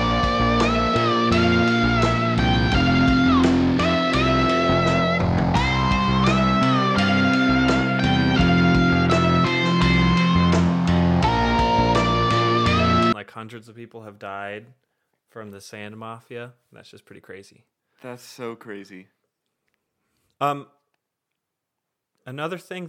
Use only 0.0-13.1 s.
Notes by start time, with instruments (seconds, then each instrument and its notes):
Already playing: fingered electric bass A#1, distorted electric guitar A#2 F3 A#3, lead electric guitar D5
0.23 kick, ride
0.39 fingered electric bass A#1
0.60 lead electric guitar E5, snare, ride
0.93 fingered electric bass A#2, distorted electric guitar A#2 F3 A#3, ride
1.10 lead electric guitar D5
1.31 fingered electric bass F2, lead electric guitar F5, ride
1.67 ride
1.83 fingered electric bass A#1
2.00 lead electric guitar E5, snare, ride
2.37 fingered electric bass C2, lead electric guitar G5, ride
2.71 fingered electric bass F1, distorted electric guitar F2 C3, lead electric guitar F5, kick, ride
2.76 distorted electric guitar F3
3.08 kick, ride
3.25 fingered electric bass F1
3.43 snare, ride
3.78 fingered electric bass F2, distorted electric guitar F2 C3 F3, lead electric guitar E5, snare, ride
4.13 fingered electric bass C2, lead electric guitar E5, ride
4.49 ride
4.69 fingered electric bass F1
4.86 snare
5.20 fingered electric bass F1, mid tom
5.38 floor tom
5.54 fingered electric bass C2, distorted electric guitar C3 G3 C4, lead electric guitar C5, kick, ride, splash
5.91 kick, ride
6.08 fingered electric bass C2
6.24 lead electric guitar E5, snare, ride
6.61 fingered electric bass C3, distorted electric guitar C3 G3 C4, ride
6.79 lead electric guitar D5
6.96 fingered electric bass G2, lead electric guitar F5, ride
7.33 ride
7.49 fingered electric bass C2
7.68 snare, ride
8.00 fingered electric bass E2, lead electric guitar G5, ride
8.36 distorted electric guitar F2 C3, fingered electric bass F2, lead electric guitar F5, kick
8.41 distorted electric guitar F3, ride
8.75 kick, ride
8.92 fingered electric bass F2
9.10 lead electric guitar E5, snare, ride
9.44 distorted electric guitar F2 C3 F3, fingered electric bass F3, lead electric guitar C5, ride
9.65 snare
9.81 fingered electric bass C2, lead electric guitar C5, ride
10.17 ride
10.35 fingered electric bass F2
10.52 snare, ride
10.87 fingered electric bass F2, ride
11.22 fingered electric bass A#1, distorted electric guitar A#2 F3 A#3, lead electric guitar A#4, kick, ride
11.59 kick, ride
11.78 fingered electric bass A#1
11.95 lead electric guitar D5, snare, ride
12.30 fingered electric bass A#2, distorted electric guitar A#2 F3 A#3, snare, ride
12.66 fingered electric bass F2, lead electric guitar E5, ride
13.02 ride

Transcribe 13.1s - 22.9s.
like hundreds of people have died from the sand mafia. That's just pretty crazy. That's so crazy. Um, another thing